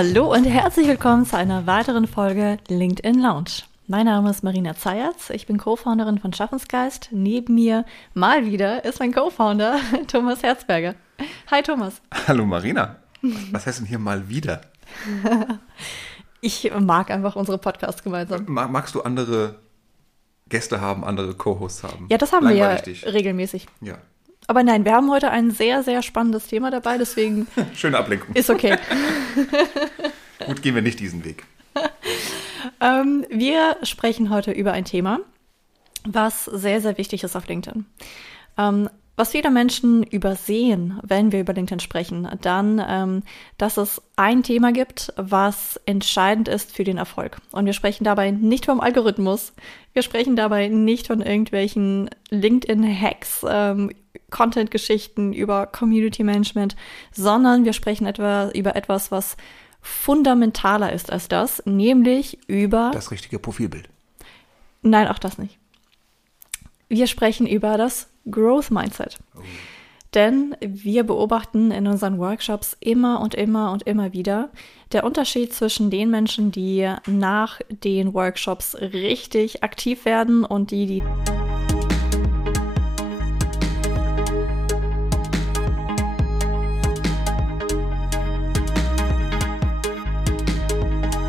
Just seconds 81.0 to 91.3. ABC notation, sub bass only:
X:1
M:4/4
L:1/16
Q:"Swing 16ths" 1/4=140
K:G#m
V:1 name="Sub bass" clef=bass
F,,,6- F,,, G,,, B,,,4 F,,,2 z2 | z4 G,,,4- G,,, G,,,4- G,,, F,,,2 | G,,,12- G,,, z3 | G,,,12- G,,, z F,,,2- |
F,,,6- F,,, G,,, B,,,4 F,,,2 z2 | z4 G,,,4- G,,, G,,,4- G,,, F,,,2 |]